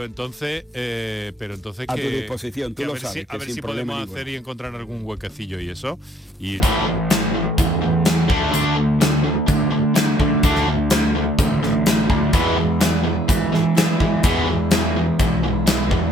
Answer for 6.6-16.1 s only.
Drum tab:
HH |x---x---x---x---|x---x---x---x---|x---x---x---x---|x---x---x---x---|
SD |----o-------o---|----o-------o---|-o--o-----o-o---|----o-----o-o---|
BD |o-------o-----o-|--------o-----o-|o-------o-----o-|o-------o-----o-|

HH |x---x---x---x---|
SD |----o-------o---|
BD |o-------o-----o-|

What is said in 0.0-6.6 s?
entonces, eh, pero entonces A que, tu disposición, tú que a lo ver si- sabes, a ver si podemos ninguno. hacer y encontrar algún huequecillo y eso. Y